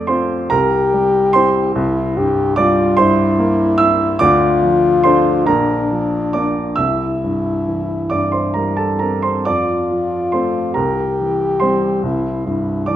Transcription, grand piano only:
0.00 0.47 F2 medium
0.00 0.34 A3 soft
0.00 0.54 D5 medium
0.00 0.53 D6 medium
0.07 0.47 C4 soft
0.07 0.48 F4 soft
0.07 0.48 C5 medium
0.07 0.51 C6 medium
0.50 1.72 C2 medium
0.50 1.31 A#4 medium
0.50 1.34 A#5 medium
0.94 1.60 G3 soft
1.33 1.72 C4 soft
1.33 1.72 E4 soft
1.33 2.53 C5 medium
1.33 2.56 C6 medium
1.75 4.17 C2 medium
2.17 2.82 G2 soft
2.56 3.24 G3 soft
2.56 2.96 D5 medium
2.56 2.98 D6 medium
2.97 3.64 G2 soft
2.97 3.76 C5 medium
2.97 3.79 C6 medium
3.39 4.04 A#3 soft
3.78 4.21 E4 soft
3.78 4.18 E5 medium
3.78 4.20 E6 medium
4.19 5.43 D2 medium
4.19 5.00 D5 medium
4.19 5.03 D6 loud
4.63 5.30 F3 soft
5.04 5.44 A3 soft
5.04 5.44 D4 soft
5.04 5.44 C5 medium
5.04 5.47 C6 medium
5.46 6.75 A#1 medium
5.46 6.30 A#4 medium
5.46 6.34 A#5 medium
5.91 6.61 F3 soft
6.33 6.75 A#3 soft
6.33 6.75 D4 soft
6.33 6.75 D5 soft
6.33 6.78 D6 medium
6.76 9.42 C2 soft
6.76 8.07 E5 medium
6.76 8.10 E6 medium
7.24 7.94 G2 soft
7.68 8.38 E3 soft
8.10 8.82 G2 soft
8.10 8.32 D5 medium
8.10 8.32 D6 medium
8.32 8.54 C5 soft
8.32 8.55 C6 soft
8.54 9.28 G3 soft
8.54 8.76 A#4 soft
8.54 8.77 A#5 medium
8.77 8.99 A4 soft
8.77 9.00 A5 medium
8.99 9.46 C4 soft
8.99 9.22 A#4 soft
8.99 9.23 A#5 medium
9.22 9.44 C5 soft
9.22 9.45 C6 medium
9.45 10.73 F2 soft
9.45 10.30 D5 medium
9.45 10.33 D6 medium
9.91 10.60 F3 soft
10.32 10.72 A3 soft
10.32 10.73 C4 soft
10.32 10.73 C5 soft
10.32 10.75 C6 medium
10.74 12.00 C2 soft
10.74 11.57 A#4 soft
10.74 11.60 A#5 medium
11.20 11.87 E3 soft
11.60 12.00 G3 soft
11.60 12.00 C4 soft
11.60 12.84 C5 soft
11.60 12.88 C6 medium
12.03 12.96 C2 soft
12.46 12.96 G2 soft
12.86 12.96 E3 soft
12.86 12.96 D5 soft
12.86 12.96 D6 medium

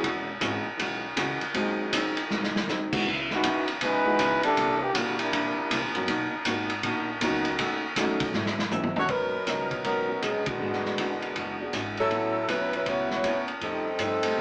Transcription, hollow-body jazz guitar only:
0.03 0.29 E3 medium
0.03 0.29 G#3 medium
0.03 0.30 C#4 medium
0.03 0.30 F#4 medium
0.41 0.67 E3 medium
0.41 0.67 G#3 medium
0.41 0.67 C#4 medium
0.41 0.68 F#4 medium
0.77 1.04 E3 medium
0.77 1.05 G#3 medium
0.77 1.05 C#4 soft
0.77 1.06 F#4 medium
1.16 1.42 E3 medium
1.16 1.43 G#3 medium
1.16 1.43 C#4 medium
1.16 1.43 F#4 medium
1.54 1.80 G#2 soft
1.54 1.81 F#3 medium
1.54 1.81 C4 medium
1.54 1.82 D#4 medium
1.93 2.19 G#2 medium
1.93 2.19 F#3 medium
1.93 2.20 C4 medium
1.93 2.20 D#4 medium
2.30 2.56 G#2 medium
2.30 2.57 F#3 soft
2.30 2.57 C4 medium
2.30 2.58 D#4 soft
2.69 2.94 G#2 medium
2.69 2.95 F#3 medium
2.69 2.95 C4 medium
2.69 2.95 D#4 medium
3.06 3.32 C#3 medium
3.06 3.32 F#3 medium
3.06 3.33 B3 medium
3.06 3.33 E4 medium
3.45 3.70 C#3 medium
3.45 3.70 F#3 medium
3.45 3.71 B3 medium
3.45 3.71 E4 medium
3.81 4.07 C#3 soft
3.81 4.08 F#3 soft
3.81 4.08 B3 soft
3.81 4.09 E4 soft
4.20 4.45 C#3 medium
4.20 4.45 F#3 medium
4.20 4.46 B3 medium
4.20 4.46 E4 medium
4.58 4.83 C3 soft
4.58 4.83 E3 medium
4.58 4.84 A#3 soft
4.58 4.84 D4 soft
4.96 5.21 C3 medium
4.96 5.21 E3 medium
4.96 5.22 A#3 medium
4.96 5.22 D4 medium
5.33 5.58 C3 soft
5.33 5.59 E3 soft
5.33 5.59 A#3 soft
5.33 5.60 D4 medium
5.70 5.96 C3 medium
5.70 5.96 E3 medium
5.70 5.96 A#3 medium
5.70 5.97 D4 medium
6.07 6.33 B2 medium
6.07 6.34 A#3 medium
6.07 6.34 D#4 medium
6.07 6.35 F#4 medium
6.45 6.71 B2 medium
6.45 6.71 A#3 medium
6.45 6.72 D#4 medium
6.45 6.72 F#4 medium
6.83 7.09 B2 soft
6.83 7.09 A#3 medium
6.83 7.10 D#4 medium
6.83 7.10 F#4 medium
7.21 7.47 B2 medium
7.21 7.47 A#3 medium
7.21 7.48 D#4 medium
7.21 7.48 F#4 medium
7.58 7.84 D#3 medium
7.58 7.85 A3 soft
7.58 7.85 C#4 medium
7.58 7.85 F#4 medium
7.97 8.22 D#3 medium
7.97 8.23 A3 medium
7.97 8.23 C#4 medium
7.97 8.23 F#4 medium
8.34 8.60 G#2 soft
8.34 8.60 F#3 medium
8.34 8.61 C4 medium
8.34 8.61 E4 medium
8.71 8.97 G#2 medium
8.71 8.97 F#3 medium
8.71 8.98 C4 medium
8.71 8.98 E4 medium
9.08 9.34 G#2 soft
9.08 9.35 F#3 soft
9.08 9.35 B3 soft
9.08 9.36 C#4 soft
9.46 9.72 G#2 soft
9.46 9.73 F#3 soft
9.46 9.73 B3 medium
9.46 9.74 C#4 medium
9.84 10.10 G#2 soft
9.84 10.11 F#3 soft
9.84 10.11 B3 soft
9.84 10.11 C#4 soft
10.22 10.48 G#2 soft
10.22 10.48 F#3 medium
10.22 10.49 B3 soft
10.22 10.49 C#4 medium
10.60 10.86 E3 soft
10.60 10.86 G#3 soft
10.60 10.87 D4 soft
10.60 10.87 F#4 soft
10.98 11.23 E3 medium
10.98 11.24 G#3 medium
10.98 11.24 D4 medium
10.98 11.25 F#4 medium
11.35 11.61 E3 soft
11.35 11.61 G#3 soft
11.35 11.62 D4 soft
11.35 11.62 F#4 soft
11.74 11.99 E3 medium
11.74 11.99 G#3 medium
11.74 12.00 D4 medium
11.74 12.00 F#4 medium
12.11 12.36 A2 soft
12.11 12.37 F#3 soft
12.11 12.37 B3 soft
12.11 12.38 C#4 soft
12.49 12.74 A2 medium
12.49 12.75 F#3 medium
12.49 12.75 B3 soft
12.49 12.75 C#4 medium
12.86 13.12 A2 soft
12.86 13.12 F#3 soft
12.86 13.13 B3 soft
12.86 13.13 C#4 soft
13.24 13.50 A2 medium
13.24 13.50 F#3 soft
13.24 13.50 B3 medium
13.24 13.50 C#4 medium
13.62 13.88 F3 soft
13.62 13.88 A3 soft
13.62 13.89 D#4 soft
13.62 13.89 G4 soft
14.00 14.25 F3 medium
14.00 14.26 A3 medium
14.00 14.26 D#4 medium
14.00 14.26 G4 medium
14.36 14.41 F3 soft
14.36 14.41 A3 soft

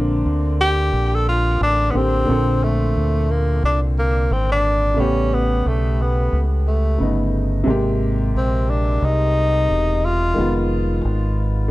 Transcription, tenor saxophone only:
0.61 1.16 G4 loud
1.15 1.28 A4 loud
1.29 1.59 F4 loud
1.63 1.92 D4 loud
1.91 1.98 B3 medium
1.96 2.65 C4 loud
2.63 3.32 A3 medium
3.31 3.64 A#3 loud
3.65 3.80 D4 medium
3.99 4.34 A#3 loud
4.32 4.51 C4 medium
4.52 5.01 D4 loud
5.00 5.35 C#4 loud
5.34 5.69 B3 medium
5.67 6.03 A3 medium
6.01 6.42 B3 medium
6.67 7.30 A3 medium
8.37 8.72 C4 medium
8.70 9.06 D4 medium
9.05 10.07 D#4 loud
10.05 10.72 F4 loud

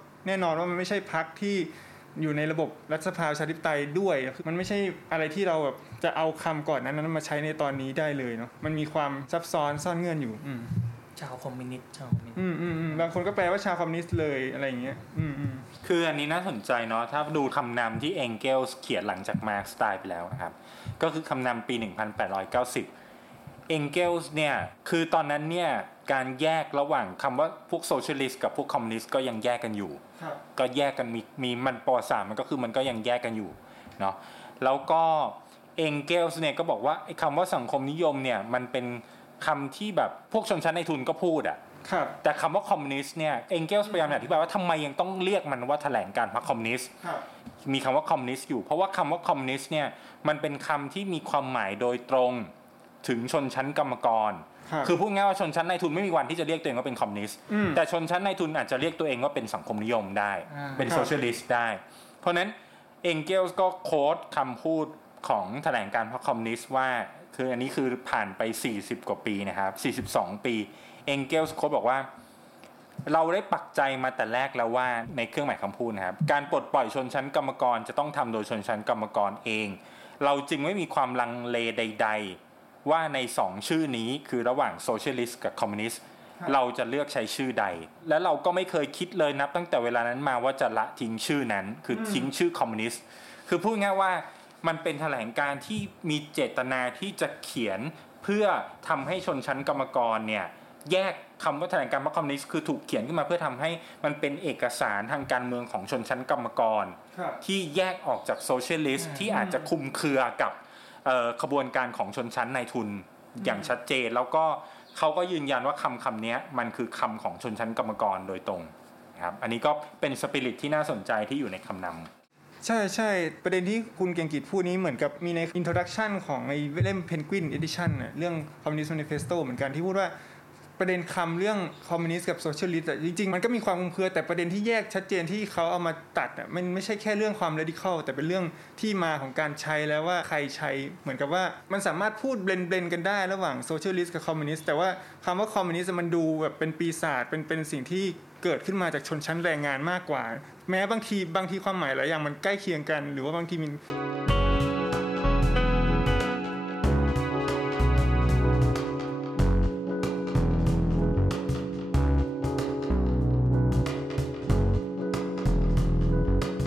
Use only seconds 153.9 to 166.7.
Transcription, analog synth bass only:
154.28 154.56 F#1 loud
155.24 156.02 E1 loud
156.06 156.18 F#1 medium
156.84 157.11 C#2 loud
157.80 158.71 B1 loud
159.39 159.66 F#1 loud
160.35 161.13 E1 loud
161.16 161.28 F#1 medium
161.94 162.22 C#2 loud
162.90 163.82 B1 medium
164.49 164.77 F#1 loud
165.46 166.23 E1 loud
166.27 166.39 F#1 medium

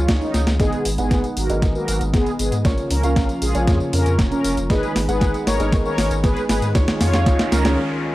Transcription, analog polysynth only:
0.00 0.10 F4 loud
0.21 0.48 D#4 loud
0.60 0.87 B3 medium
0.60 0.87 G#4 loud
0.98 1.25 B3 medium
0.98 1.25 G#4 medium
1.37 1.64 F#4 medium
1.37 1.64 A#4 medium
1.75 2.02 F#4 medium
1.75 2.02 A#4 loud
2.13 2.32 B3 medium
2.13 2.32 G#4 medium
2.39 2.57 B3 medium
2.39 2.57 G#4 medium
2.91 3.27 C#4 medium
2.91 3.27 A#4 medium
3.42 3.78 F4 medium
3.42 3.78 G#4 loud
3.93 4.20 C#4 medium
3.93 4.20 A#4 medium
4.31 4.59 C#4 medium
4.31 4.59 A#4 medium
4.70 4.97 G#4 medium
4.70 4.97 B4 loud
5.08 5.36 G#4 medium
5.08 5.36 B4 medium
5.47 5.74 A#4 medium
5.47 5.74 C#5 loud
5.85 6.13 A#4 medium
5.85 6.13 C#5 loud
6.24 6.42 G#4 medium
6.24 6.42 B4 medium
6.50 6.68 G#4 medium
6.50 6.68 B4 medium
7.01 7.37 F4 medium
7.01 7.37 C#5 loud
7.52 7.78 C#4 medium
7.52 7.78 A#4 loud

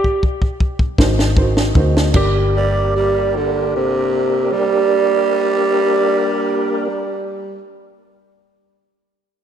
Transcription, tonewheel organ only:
1.00 2.14 C4 medium
1.00 2.14 D#4 medium
1.00 2.14 F#4 medium
1.00 2.15 G#4 medium
2.16 6.88 A#3 medium
2.16 6.87 D4 medium
2.16 6.88 G4 medium
2.16 6.87 A#4 medium

